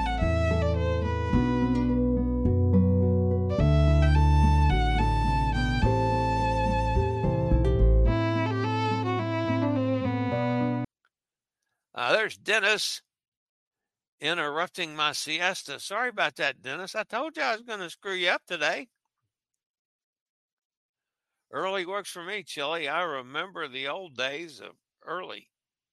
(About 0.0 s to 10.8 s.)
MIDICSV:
0, 0, Header, 1, 4, 480
1, 0, Start_track
1, 0, Tempo, 561798
1, 1139, Time_signature, 4, 2, 24, 8
1, 9267, End_track
2, 0, Start_track
2, 0, Title_t, "Violin"
2, 0, Program_c, 0, 40
2, 49, Note_on_c, 0, 78, 67
2, 165, Note_off_c, 0, 78, 0
2, 170, Note_on_c, 0, 76, 68
2, 529, Note_on_c, 0, 74, 61
2, 542, Note_off_c, 0, 76, 0
2, 644, Note_off_c, 0, 74, 0
2, 649, Note_on_c, 0, 72, 68
2, 877, Note_off_c, 0, 72, 0
2, 898, Note_on_c, 0, 71, 51
2, 1583, Note_off_c, 0, 71, 0
2, 2993, Note_on_c, 0, 74, 56
2, 3074, Note_on_c, 0, 76, 75
2, 3087, Note_off_c, 0, 74, 0
2, 3440, Note_on_c, 0, 79, 68
2, 3453, Note_off_c, 0, 76, 0
2, 3544, Note_on_c, 0, 81, 80
2, 3557, Note_off_c, 0, 79, 0
2, 4018, Note_on_c, 0, 78, 80
2, 4031, Note_off_c, 0, 81, 0
2, 4258, Note_on_c, 0, 81, 80
2, 4271, Note_off_c, 0, 78, 0
2, 4733, Note_off_c, 0, 81, 0
2, 4739, Note_on_c, 0, 79, 72
2, 4972, Note_on_c, 0, 81, 78
2, 4985, Note_off_c, 0, 79, 0
2, 6415, Note_off_c, 0, 81, 0
2, 6895, Note_on_c, 0, 64, 71
2, 7229, Note_on_c, 0, 69, 43
2, 7242, Note_off_c, 0, 64, 0
2, 7268, Note_on_c, 0, 67, 64
2, 7281, Note_off_c, 0, 69, 0
2, 7379, Note_on_c, 0, 69, 76
2, 7392, Note_off_c, 0, 67, 0
2, 7728, Note_off_c, 0, 69, 0
2, 7733, Note_on_c, 0, 66, 59
2, 7852, Note_on_c, 0, 64, 69
2, 7864, Note_off_c, 0, 66, 0
2, 8214, Note_on_c, 0, 62, 57
2, 8227, Note_off_c, 0, 64, 0
2, 8339, Note_on_c, 0, 60, 61
2, 8352, Note_off_c, 0, 62, 0
2, 8580, Note_on_c, 0, 59, 57
2, 8593, Note_off_c, 0, 60, 0
2, 9267, Note_off_c, 0, 59, 0
2, 9267, End_track
3, 0, Start_track
3, 0, Title_t, "Nylon-string guitar"
3, 0, Program_c, 1, 24
3, 0, Note_on_c, 1, 45, 51
3, 0, Note_on_c, 1, 57, 41
3, 0, Note_on_c, 1, 60, 42
3, 0, Note_on_c, 1, 69, 42
3, 189, Note_on_c, 1, 64, 40
3, 424, Note_off_c, 1, 69, 0
3, 427, Note_on_c, 1, 52, 44
3, 435, Note_on_c, 1, 69, 50
3, 883, Note_off_c, 1, 45, 0
3, 893, Note_on_c, 1, 45, 40
3, 1113, Note_off_c, 1, 52, 0
3, 1114, Note_off_c, 1, 57, 0
3, 1132, Note_off_c, 1, 45, 0
3, 1136, Note_on_c, 1, 47, 54
3, 1143, Note_off_c, 1, 60, 0
3, 1143, Note_off_c, 1, 64, 0
3, 1143, Note_on_c, 1, 59, 49
3, 1146, Note_off_c, 1, 69, 0
3, 1146, Note_on_c, 1, 62, 47
3, 1154, Note_on_c, 1, 66, 49
3, 1379, Note_off_c, 1, 62, 0
3, 1382, Note_on_c, 1, 60, 42
3, 1494, Note_off_c, 1, 60, 0
3, 1494, Note_on_c, 1, 62, 36
3, 1616, Note_on_c, 1, 71, 46
3, 1839, Note_off_c, 1, 59, 0
3, 1849, Note_on_c, 1, 59, 43
3, 2093, Note_off_c, 1, 66, 0
3, 2096, Note_on_c, 1, 66, 41
3, 2326, Note_off_c, 1, 71, 0
3, 2331, Note_on_c, 1, 54, 50
3, 2336, Note_on_c, 1, 71, 50
3, 2571, Note_off_c, 1, 66, 0
3, 2581, Note_on_c, 1, 66, 46
3, 2816, Note_off_c, 1, 71, 0
3, 2827, Note_on_c, 1, 71, 48
3, 3024, Note_off_c, 1, 59, 0
3, 3025, Note_off_c, 1, 54, 0
3, 3027, Note_off_c, 1, 47, 0
3, 3030, Note_off_c, 1, 66, 0
3, 3033, Note_off_c, 1, 71, 0
3, 3054, Note_off_c, 1, 62, 0
3, 3060, Note_on_c, 1, 50, 57
3, 3064, Note_on_c, 1, 69, 49
3, 3310, Note_on_c, 1, 64, 52
3, 3550, Note_off_c, 1, 69, 0
3, 3553, Note_on_c, 1, 69, 49
3, 3784, Note_on_c, 1, 57, 51
3, 4032, Note_on_c, 1, 66, 45
3, 4265, Note_on_c, 1, 45, 48
3, 4268, Note_off_c, 1, 69, 0
3, 4271, Note_on_c, 1, 69, 53
3, 4501, Note_off_c, 1, 45, 0
3, 4505, Note_on_c, 1, 48, 52
3, 4741, Note_off_c, 1, 48, 0
3, 4745, Note_on_c, 1, 47, 46
3, 4955, Note_off_c, 1, 66, 0
3, 4977, Note_off_c, 1, 47, 0
3, 4978, Note_off_c, 1, 50, 0
3, 4980, Note_on_c, 1, 45, 55
3, 4983, Note_off_c, 1, 57, 0
3, 4987, Note_on_c, 1, 57, 46
3, 4990, Note_off_c, 1, 64, 0
3, 4993, Note_on_c, 1, 60, 47
3, 5000, Note_on_c, 1, 67, 48
3, 5002, Note_off_c, 1, 69, 0
3, 5006, Note_on_c, 1, 72, 50
3, 5218, Note_off_c, 1, 60, 0
3, 5228, Note_on_c, 1, 60, 48
3, 5451, Note_off_c, 1, 72, 0
3, 5462, Note_on_c, 1, 72, 48
3, 5696, Note_off_c, 1, 57, 0
3, 5706, Note_on_c, 1, 57, 46
3, 5935, Note_off_c, 1, 67, 0
3, 5946, Note_on_c, 1, 67, 45
3, 6176, Note_off_c, 1, 72, 0
3, 6179, Note_on_c, 1, 52, 45
3, 6186, Note_on_c, 1, 72, 53
3, 6412, Note_off_c, 1, 67, 0
3, 6416, Note_on_c, 1, 64, 50
3, 6531, Note_off_c, 1, 64, 0
3, 6531, Note_on_c, 1, 67, 40
3, 6649, Note_off_c, 1, 72, 0
3, 6659, Note_on_c, 1, 72, 47
3, 6870, Note_off_c, 1, 52, 0
3, 6870, Note_off_c, 1, 72, 0
3, 6873, Note_off_c, 1, 57, 0
3, 6883, Note_off_c, 1, 45, 0
3, 6886, Note_off_c, 1, 60, 0
3, 6892, Note_on_c, 1, 45, 49
3, 6894, Note_off_c, 1, 67, 0
3, 6899, Note_on_c, 1, 60, 45
3, 7127, Note_off_c, 1, 60, 0
3, 7138, Note_on_c, 1, 60, 41
3, 7374, Note_on_c, 1, 64, 40
3, 7602, Note_off_c, 1, 60, 0
3, 7612, Note_on_c, 1, 60, 46
3, 7848, Note_off_c, 1, 60, 0
3, 7858, Note_on_c, 1, 60, 37
3, 8084, Note_off_c, 1, 45, 0
3, 8090, Note_off_c, 1, 60, 0
3, 8094, Note_on_c, 1, 45, 41
3, 8101, Note_on_c, 1, 60, 41
3, 8567, Note_off_c, 1, 45, 0
3, 8577, Note_on_c, 1, 45, 39
3, 8788, Note_off_c, 1, 64, 0
3, 8791, Note_off_c, 1, 60, 0
3, 8807, Note_off_c, 1, 45, 0
3, 8810, Note_on_c, 1, 47, 55
3, 8815, Note_on_c, 1, 74, 44
3, 9059, Note_on_c, 1, 62, 45
3, 9267, Note_off_c, 1, 47, 0
3, 9267, Note_off_c, 1, 62, 0
3, 9267, Note_off_c, 1, 74, 0
3, 9267, End_track
4, 0, Start_track
4, 0, Title_t, "Upright bass"
4, 0, Program_c, 2, 32
4, 0, Note_on_c, 2, 33, 71
4, 150, Note_off_c, 2, 33, 0
4, 184, Note_on_c, 2, 40, 60
4, 1106, Note_off_c, 2, 40, 0
4, 1137, Note_on_c, 2, 35, 78
4, 2062, Note_off_c, 2, 35, 0
4, 2094, Note_on_c, 2, 42, 67
4, 3021, Note_off_c, 2, 42, 0
4, 3062, Note_on_c, 2, 38, 76
4, 3985, Note_off_c, 2, 38, 0
4, 4011, Note_on_c, 2, 33, 62
4, 4940, Note_off_c, 2, 33, 0
4, 4976, Note_on_c, 2, 33, 81
4, 5903, Note_off_c, 2, 33, 0
4, 5940, Note_on_c, 2, 40, 57
4, 6167, Note_off_c, 2, 40, 0
4, 6184, Note_on_c, 2, 36, 54
4, 6397, Note_off_c, 2, 36, 0
4, 6419, Note_on_c, 2, 35, 60
4, 6634, Note_off_c, 2, 35, 0
4, 6656, Note_on_c, 2, 33, 62
4, 6873, Note_off_c, 2, 33, 0
4, 9267, End_track
0, 0, End_of_file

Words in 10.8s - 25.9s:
Uh, there's Dennis interrupting my siesta. Sorry about that, Dennis. I told you I was going to screw you up today. Early works for me, Chillie. I remember the old days of early.